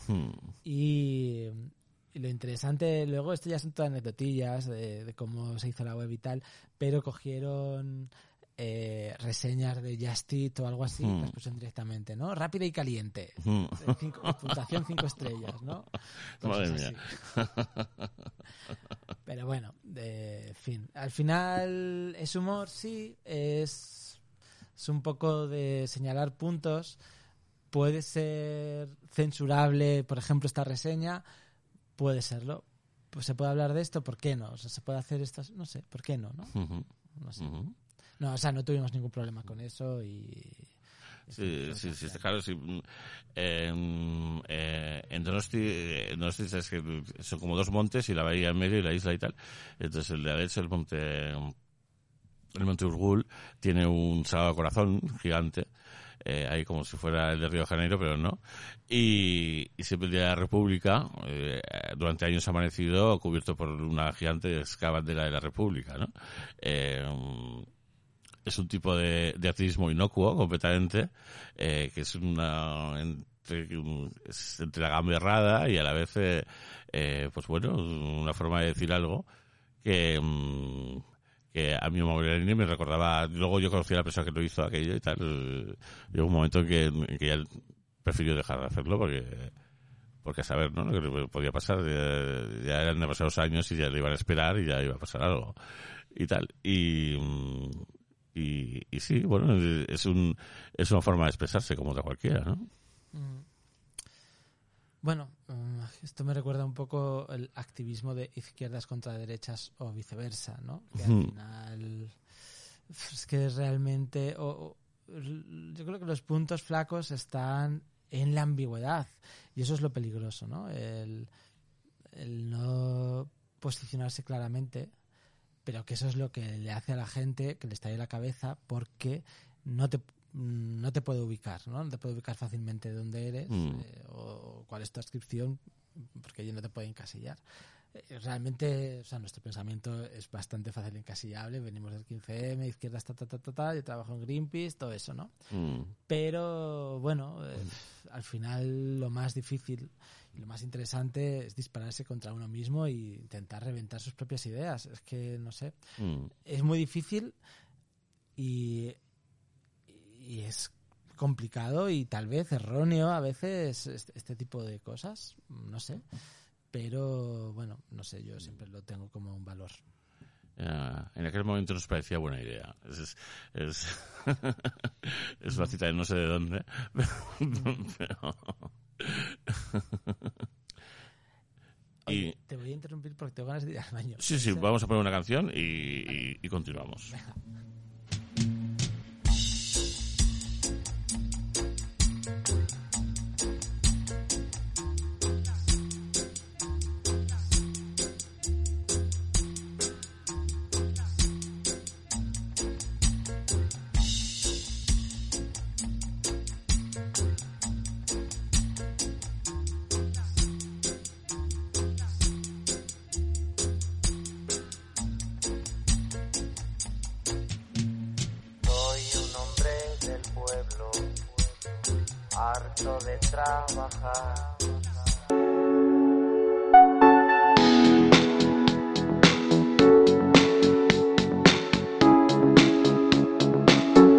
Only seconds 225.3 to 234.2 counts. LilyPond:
<<
  \new Staff \with { instrumentName = "Synth keys" } { \time 4/4 \key fis \minor \tempo 4 = 108 << { r2 r8 fis''8 a''8 a''8 | r1 | r1 | r1 | } \\ { <cis' fis' a'>2. <cis' fis' a'>4 | <b e' gis'>1 | <cis' fis' a'>1 | <cis' e' gis'>2.~ <cis' e' gis'>8 <cis' fis' a'>8 | } >> }
  \new Staff \with { instrumentName = "FM bass" } { \clef bass \time 4/4 \key fis \minor r1 | e,,16 r16 e,,16 e,,16 e,,16 r16 e,,16 r16 e,,16 r16 e,,16 e,,16 e,,16 r16 e,16 r16 | fis,,16 r16 fis,,16 fis,,16 fis,,16 r16 fis,,16 r16 fis,,16 r16 fis,,16 fis,,16 fis,,16 r16 fis,,16 r16 | cis,16 r16 cis,16 cis,16 cis,16 r16 cis,16 r16 cis,16 r16 cis,16 cis,16 cis,16 r16 fis,16 r16 | }
  \new DrumStaff \with { instrumentName = "Drums" } \drummode { \time 4/4 r4 r4 r4 r4 | <cymc bd>8 hh8 <hh sn>8 hh8 <hh bd>8 hh8 <hh sn>8 hh8 | <hh bd>8 hh8 <hh sn>8 hh8 <hh bd>8 <hh bd>8 <hh sn>8 <hh bd>8 | <hh bd>8 hh8 <hh sn>8 hh8 <hh bd>8 hh8 <hh sn>8 hh8 | }
>>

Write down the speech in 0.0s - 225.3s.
Mm. Y, y lo interesante, luego esto ya son todas anecdotillas de, de cómo se hizo la web y tal, pero cogieron eh, reseñas de Just Eat o algo así, Hmm. las pusieron directamente, ¿no? Rápida y caliente. Mm. Eh, cinco- puntuación cinco estrellas, ¿no? Madre mía. Pero bueno, de en fin. Al final es humor, sí, es, es un poco de señalar puntos. Puede ser censurable, por ejemplo, esta reseña. Puede serlo. Pues se puede hablar de esto, ¿por qué no? O sea, se puede hacer esto, no sé, ¿por qué no? No, no sé. No, o sea, no tuvimos ningún problema con eso y... Sí, sí, sí, claro, sí. En, eh, en Donosti, eh, Donosti es que son como dos montes y la bahía en medio y la isla y tal. Entonces el de derecha, el monte, el monte Urgul, tiene un sagrado corazón gigante, eh, ahí como si fuera el de Río de Janeiro, pero no. Y, y siempre el de la República, eh, durante años ha amanecido cubierto por una gigante bandera de la República, ¿no? Eh, es un tipo de, de ateísmo inocuo completamente, eh, que es una entre, es entre la gamberrada y a la vez, eh, pues bueno, una forma de decir algo que, mm, que a mí Mogherini me recordaba, luego yo conocí a la persona que lo hizo aquello y tal, llegó un momento en que, en que ya prefirió dejar de hacerlo porque, porque a saber, ¿no? Lo que podía pasar, ya, eran demasiados años y ya le iban a esperar y ya iba a pasar algo y tal. Y, mm, y, sí, bueno, es un, es una forma de expresarse como otra cualquiera, ¿no? Mm. Bueno, esto me recuerda un poco el activismo de izquierdas contra derechas o viceversa, ¿no? Que al final es que realmente o- o- yo creo que los puntos flacos están en la ambigüedad y eso es lo peligroso, ¿no? El, el no posicionarse claramente, pero que eso es lo que le hace a la gente que le estalle la cabeza porque no te no te puede ubicar, ¿no? No te puede ubicar fácilmente dónde eres Mm. eh, o cuál es tu adscripción porque allí no te puede encasillar. Eh, Realmente, o sea, nuestro pensamiento es bastante fácil encasillable. Venimos del 15M, izquierdas, ta, ta, ta, ta, ta, yo trabajo en Greenpeace, todo eso, ¿no? Mm, Pero bueno, eh, al final lo más difícil y lo más interesante es dispararse contra uno mismo e intentar reventar sus propias ideas. Es que, no sé, mm, es muy difícil y, y es complicado y tal vez erróneo a veces este, este tipo de cosas, no sé. Pero bueno, no sé, yo siempre lo tengo como un valor. en aquel momento nos parecía buena idea. Es, es, es, una cita de no sé de dónde. pero- Oye, y, te voy a interrumpir porque tengo ganas de ir al baño. sí, sí, vamos a poner una canción y, y- y continuamos. Mi